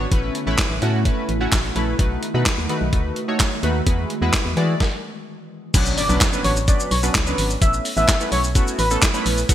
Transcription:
Already playing: ambient pad B3
0.12 fm bass A1, ambient pad C#3 A3 E4, synth keys A3 C#4 E4 B4, kick, closed hi-hat
0.35 closed hi-hat
0.47 fm bass A1, synth keys A3 C#4 E4 B4
0.58 kick, snare, clap, closed hi-hat
0.70 fm bass A1
0.82 fm bass A2, synth keys A3 C#4 E4 F#4, closed hi-hat
1.05 synth keys A3 C#4 E4 B4, kick, closed hi-hat
1.29 fm bass A1, closed hi-hat
1.40 synth keys A3 C#4 E4 F#4
1.52 fm bass A1, kick, snare, clap, closed hi-hat
1.75 fm bass A#1, synth keys A3 C#4 E4 B4, closed hi-hat
1.99 fm bass B1, ambient pad D#3 A3 F#4, synth keys A3 D#4 F#4 B4, kick, closed hi-hat
2.23 closed hi-hat
2.34 fm bass B2, synth keys A3 D#4 F#4 B4
2.46 kick, snare, clap, closed hi-hat
2.58 fm bass D#2
2.69 synth keys A3 D#4 F#4 B4, closed hi-hat
2.81 fm bass B1
2.93 fm bass D2, synth keys A3 D#4 F#4 B4, kick, closed hi-hat
3.16 closed hi-hat
3.28 synth keys A3 D#4 F#4 C#5
3.40 kick, snare, clap, closed hi-hat
3.63 fm bass D#2, synth keys A3 D#4 F#4 B4, closed hi-hat
3.87 fm bass E2, ambient pad E3 G#3, synth keys G#3 E4 F#4 B4, kick, closed hi-hat
4.10 closed hi-hat
4.22 fm bass E2, synth keys G#3 E4 F#4 B4
4.33 kick, snare, clap, closed hi-hat
4.45 fm bass E2
4.57 fm bass E3, synth keys G#3 E4 F#4 D5, closed hi-hat
4.80 kick, snare
5.74 fm bass B1, synth keys F#3 B3 C#4 D4 B4, kick, closed hi-hat, crash, impact, shaker
5.86 shaker
5.98 analog synth lead D5, open hi-hat, shaker
6.09 fm bass B1, synth keys F#3 B3 C#4 D4 B4, shaker
6.21 kick, snare, clap, closed hi-hat, shaker
6.33 synth keys F#3 B3 C#4 D4 B4, shaker
6.44 fm bass A1, analog synth lead C#5, open hi-hat, shaker
6.56 shaker
6.68 synth keys F#3 B3 C#4 D4 B4, analog synth lead D5, kick, closed hi-hat, shaker
6.80 shaker
6.91 fm bass B1, analog synth lead C#5, open hi-hat, shaker
7.03 synth keys F#3 B3 C#4 D4 B4, shaker
7.15 fm bass C#2, kick, snare, clap, closed hi-hat, shaker
7.26 synth keys F#3 B3 C#4 D4 B4, shaker
7.38 fm bass G#1, open hi-hat, shaker
7.50 shaker
7.61 fm bass A1, synth keys A3 B3 C#4 E4 B4, analog synth lead E5, kick, closed hi-hat, shaker
7.73 shaker
7.85 open hi-hat, shaker
7.97 fm bass A1, synth keys A3 B3 C#4 E4 B4, analog synth lead E5, shaker
8.08 kick, snare, clap, closed hi-hat, shaker
8.20 synth keys A3 B3 C#4 E4 B4, shaker
8.32 fm bass B1, analog synth lead C#5, open hi-hat, shaker
8.44 shaker
8.55 synth keys A3 B3 C#4 E4 F#4, kick, closed hi-hat, shaker
8.67 shaker
8.79 fm bass A1, analog synth lead B4, open hi-hat, shaker
8.90 synth keys A3 B3 C#4 E4 A4, shaker
9.02 kick, snare, clap, closed hi-hat, shaker
9.14 synth keys A3 B3 C#4 E4 B4, shaker
9.26 fm bass A#1, open hi-hat, shaker
9.38 shaker
9.49 fm bass B1, synth keys A3 B3 D#4 F#4 B4, kick, closed hi-hat, shaker

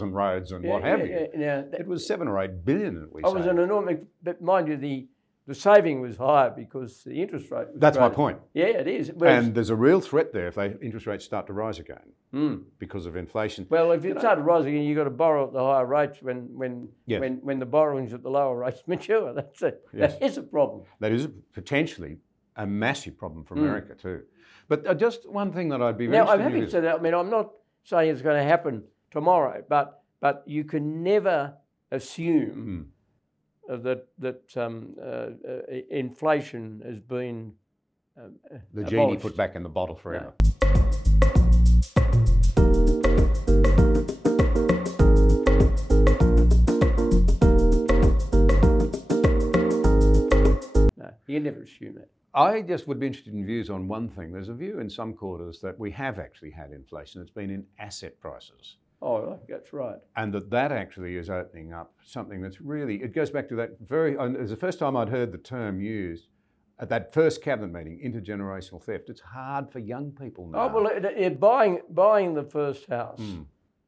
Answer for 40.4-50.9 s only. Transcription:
40.44 shaker
40.61 sub bass G1, cross-stick, shaker
40.75 kick, shaker
40.92 shaker
41.05 sub bass G#1, shaker
41.22 cross-stick, shaker
41.35 sub bass A#1, kick, shaker
41.52 shaker
41.66 shaker
41.83 shaker
41.96 kick, cross-stick, mid tom, shaker
42.13 mid tom, shaker
42.26 sub bass F1, shaker
42.43 shaker
42.57 sub bass D#1, tine electric piano A#3 D#4 G4 A#4, kick, low conga, shaker
42.74 shaker
42.87 low bongo, shaker
43.04 sub bass F1, tine electric piano A#3 D#4 G4 A#4, cross-stick, shaker
43.18 kick, high bongo, shaker
43.35 shaker
43.47 sub bass G1, tine electric piano A#3 D#4 G4 A#4, shaker
43.64 cross-stick, shaker
43.78 tine electric piano A#3 D#4 G4 A#4, kick, low conga, shaker
43.95 low bongo, shaker
44.08 high bongo, shaker
44.25 tine electric piano A#3 D#4 G4 A#4, low bongo, shaker
44.39 kick, cross-stick, high bongo, shaker
44.55 tine electric piano A#3 D#4 G4 A#4, shaker
44.69 cross-stick, low conga, shaker
44.86 high bongo, shaker
44.99 sub bass G#1, tine electric piano C4 D#4 G#4 A#4, kick, low conga, shaker
45.16 shaker
45.29 low bongo, shaker
45.46 sub bass G1, tine electric piano C4 D#4 G#4 A#4, cross-stick, shaker
45.60 kick, high bongo, shaker
45.77 shaker
45.90 sub bass G#1, tine electric piano C4 D#4 G#4 A#4, shaker
46.07 cross-stick, shaker
46.20 sub bass A#1, tine electric piano A#3 D4 F4 A#4, kick, low conga, shaker
46.37 low bongo, shaker
46.51 high bongo, shaker
46.67 tine electric piano A#3 D4 F4 A#4, low bongo, shaker
46.81 kick, cross-stick, high bongo, shaker
46.98 tine electric piano A#3 D4 F4 A#4, shaker
47.11 sub bass F1, low conga, shaker
47.28 high bongo, shaker
47.41 sub bass D#1, tine electric piano A#3 D#4 G4 A#4, kick, low conga, shaker
47.59 shaker
47.72 low bongo, shaker
47.88 sub bass F1, tine electric piano A#3 D#4 G4 A#4, cross-stick, shaker
48.03 kick, high bongo, shaker
48.20 shaker
48.32 sub bass G1, tine electric piano A#3 D#4 G4 A#4, shaker
48.49 cross-stick, shaker
48.63 tine electric piano A#3 D#4 G4 A#4, kick, low conga, shaker
48.80 low bongo, shaker
48.93 high bongo, shaker
49.10 tine electric piano A#3 D#4 G4 A#4, low bongo, shaker
49.24 kick, cross-stick, high bongo, shaker
49.40 shaker
49.54 tine electric piano A#3 D#4 G4 A#4, cross-stick, low conga, shaker
49.71 high bongo, shaker
49.84 sub bass G#1, tine electric piano C4 D#4 G#4 A#4, low conga, shaker
50.01 shaker
50.14 low bongo, shaker
50.31 sub bass G1, tine electric piano C4 D#4 G#4 A#4, cross-stick, shaker
50.45 high bongo, shaker
50.62 shaker
50.75 sub bass G#1, tine electric piano C4 D#4 G#4 A#4, shaker

